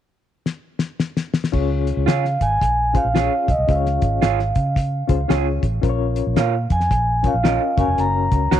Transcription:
0.46 snare
0.79 snare
1.00 snare
1.17 snare
1.34 snare
1.44 snare
1.52 C#2 C#4 F4 G#4 C#5, kick, crash
1.87 closed hi-hat
1.97 C#2
2.06 C#3 F4 G#4 C#5 F5, snare, closed hi-hat
2.25 snare
2.41 G#1 G#5, kick, closed hi-hat
2.61 A#1, kick, closed hi-hat
2.94 C#4 F4 G#4 C5 F5, kick, closed hi-hat
3.04 A#1
3.14 C#4 F4 G#4 C#5, snare, closed hi-hat
3.48 C2 D#5, kick, closed hi-hat
3.58 C2
3.67 C#2 C#4 F4 G#4 C5 F5, kick, closed hi-hat
3.76 C#5
3.86 snare
4.02 G#1, kick, closed hi-hat
4.22 G#1 F4 G#4 C#5, snare, closed hi-hat
4.40 snare
4.55 C#3, kick, closed hi-hat
4.76 kick, closed hi-hat
5.08 C#2 C#4 F4 G#4 C5, kick, closed hi-hat
5.28 C#2 C#4 F4 G#4 C#5, snare, closed hi-hat
5.63 A1, kick, closed hi-hat
5.81 A#1 C#4 F4 A#4 C5, kick, closed hi-hat
5.90 C#5
6.16 closed hi-hat
6.27 A#1
6.36 A#2 F4 A#4 C#5 F5, snare, closed hi-hat
6.70 F2 G#5, kick, closed hi-hat
6.80 snare
6.91 A#1, kick, closed hi-hat
7.23 C#4 F4 A#4 C#5, kick, closed hi-hat
7.27 F5
7.34 A#1
7.43 C#4 F4 A#4 C#5 D#5, snare, closed hi-hat
7.77 F#1 C#4 F#4 A#4 C#5 G#5, kick, closed hi-hat
7.88 F1
7.98 F#1 A#5, closed hi-hat
8.31 C#2, kick, closed hi-hat
8.51 C#2 F#4 A#4 C#5, snare, closed hi-hat

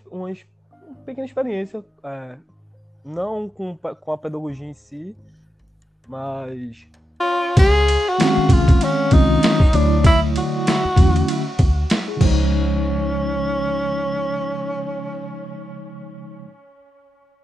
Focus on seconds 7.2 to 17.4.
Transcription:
Already playing: F4
7.57 C#2 G#4, kick, ride
7.88 ride
8.09 F#4
8.18 D#3 G#3 C4 C#4 E4, snare, hi-hat pedal, ride
8.27 F5
8.37 muted fingered electric bass stroke
8.49 C2 F4, kick, ride
8.68 kick, ride
8.81 C#4, ride
9.11 C2 D#3 G#3 C4 C#4 D#4 F4, kick, ride
9.43 snare, hi-hat pedal, ride
9.60 kick
9.73 D2 D3 F#3 A3 D4 E4 C#5, ride
10.04 E4, kick, ride
10.36 F#4, ride
10.67 snare, hi-hat pedal, ride
10.85 muted fingered electric bass stroke
10.96 E2 D3 F#3 A3 C#4 E4, kick, ride
11.16 ride
11.28 ride
11.59 D2, kick, ride
11.90 snare, hi-hat pedal, ride
12.08 E4 G#4
12.17 C#3 F3
12.21 C#2 G#3 C#4 C5, kick, crash
12.25 D#4

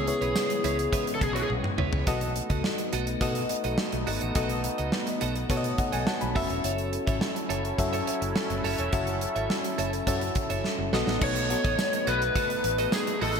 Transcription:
Already playing: C#2 C#3 E3 G#3 B3 C#4 E4 G#4 C#5
0.07 B3 C#4 E4 G#4 C#5, muted clean electric guitar stroke, closed hi-hat
0.21 B1 E4 B4 C#5, closed hi-hat
0.35 muted clean electric guitar stroke, snare, tambourine
0.50 muted clean electric guitar stroke, closed hi-hat
0.64 C#2 E4 B4 C#5, closed hi-hat
0.78 muted clean electric guitar stroke, closed hi-hat
0.92 E4 B4 C#5, kick, closed hi-hat
1.07 muted clean electric guitar stroke, closed hi-hat
1.15 A4
1.21 B1 G#4, muted clean electric guitar stroke, kick, closed hi-hat
1.33 E4 F#4 B4 C#5, closed hi-hat
1.42 G#4
1.50 B1, muted clean electric guitar stroke, high tom
1.64 muted clean electric guitar stroke, mid tom
1.78 C#2 E4 B4 C#5, mid tom
1.92 C#2 E4 B4 C#5, floor tom
2.06 B1 A3 B3 D#4 F#4 A4 D#5, kick, closed hi-hat
2.21 closed hi-hat
2.36 muted clean electric guitar stroke, closed hi-hat
2.50 C#2 F#4 A4 D#5, kick, closed hi-hat
2.64 muted clean electric guitar stroke, snare
2.78 muted clean electric guitar stroke, closed hi-hat
2.93 B1 F#4 A4 D#5, closed hi-hat
3.07 muted clean electric guitar stroke, closed hi-hat
3.21 B2 B3 F#4 A4 D#5, kick, closed hi-hat
3.35 muted clean electric guitar stroke, closed hi-hat
3.49 muted clean electric guitar stroke, closed hi-hat
3.64 B1 F#4 A4 D#5, closed hi-hat
3.78 muted clean electric guitar stroke, snare
3.92 B1, muted clean electric guitar stroke, closed hi-hat
4.07 G#1 F#4 A4 D#5, open hi-hat
4.21 A1 F#4 A4 D#5, closed hi-hat
4.35 B1 B3 F#4 A4 D#5, kick, closed hi-hat
4.49 closed hi-hat
4.64 muted clean electric guitar stroke, closed hi-hat
4.78 C#2 F#4 A4 D#5, closed hi-hat
4.92 muted clean electric guitar stroke, snare
5.07 muted clean electric guitar stroke, closed hi-hat
5.21 B1 F#4 A4 D#5, closed hi-hat
5.36 muted clean electric guitar stroke, closed hi-hat
5.49 B2 B3 F#4 A4 C#5 D#5, kick, closed hi-hat
5.57 D#5
5.64 muted clean electric guitar stroke, closed hi-hat
5.78 D#5 F#5, muted clean electric guitar stroke, kick, closed hi-hat
5.92 B1 F#4 A4 D#5 G#5, closed hi-hat
6.07 F#5 A5, muted clean electric guitar stroke, snare
6.21 B1 G#5 B5, muted clean electric guitar stroke, closed hi-hat
6.35 F#3 C#4 E4 F#4 A4 C#5 E5, kick, open hi-hat
6.50 E1 A4 C#5 E5, closed hi-hat
6.64 F#1 A4 C#5 E5, closed hi-hat
6.78 closed hi-hat
6.93 muted clean electric guitar stroke, closed hi-hat
7.07 G#1 A4 C#5 E5, kick, closed hi-hat
7.21 muted clean electric guitar stroke, snare
7.35 muted clean electric guitar stroke, closed hi-hat
7.49 F#1 A4 C#5 E5, closed hi-hat
7.64 muted clean electric guitar stroke, closed hi-hat
7.78 F#2 C#4 F#4 A4 E5, muted clean electric guitar stroke, kick, closed hi-hat
7.93 A4 C#5 E5, closed hi-hat
8.07 muted clean electric guitar stroke, closed hi-hat
8.21 F#1, muted clean electric guitar stroke, closed hi-hat
8.36 muted clean electric guitar stroke, snare
8.50 F#1, muted clean electric guitar stroke, closed hi-hat
8.64 F#1 A4 C#5 E5, open hi-hat
8.78 E1 A4 C#5 E5, closed hi-hat
8.92 F#1 C#4 F#4 A4 C#5 E5, kick, closed hi-hat
9.07 closed hi-hat
9.21 muted clean electric guitar stroke, closed hi-hat
9.36 G#1 A4 C#5 E5, closed hi-hat
9.50 muted clean electric guitar stroke, snare
9.64 muted clean electric guitar stroke, closed hi-hat
9.78 F#1 A4 C#5 E5, closed hi-hat
9.93 muted clean electric guitar stroke, closed hi-hat
10.07 F#2 C#4 F#4 A4 C#5 E5, kick, closed hi-hat
10.21 muted clean electric guitar stroke, closed hi-hat
10.35 muted clean electric guitar stroke, kick, closed hi-hat
10.50 F#1 A4 C#5 E5, closed hi-hat
10.64 muted clean electric guitar stroke, snare
10.78 F#1, muted clean electric guitar stroke
10.92 B1 A3 B3 D#4 F#4 A4 D#5, snare
11.07 A1 F#4 A4 D#5, snare
11.21 B1 A3 B3 D#4 F#4 A4 C#5 D#5, kick, crash
11.36 closed hi-hat
11.50 B3 D#4 F#4 A4 D#5, muted clean electric guitar stroke, closed hi-hat
11.64 A1 F#4 A4 D#5, kick, closed hi-hat
11.79 muted clean electric guitar stroke, snare, tambourine
11.93 muted clean electric guitar stroke, closed hi-hat
12.07 B1 F#4 A4 B4 D#5, closed hi-hat
12.21 muted clean electric guitar stroke, closed hi-hat
12.35 F#4 A4 D#5, kick, closed hi-hat
12.50 muted clean electric guitar stroke, closed hi-hat
12.64 A1, muted clean electric guitar stroke, closed hi-hat
12.78 F#4 A4 D#5, closed hi-hat
12.92 G#4, muted clean electric guitar stroke, snare, tambourine
13.07 muted clean electric guitar stroke, closed hi-hat
13.21 A1 F#4 A4 D#5, open hi-hat
13.36 A4 D#5, closed hi-hat

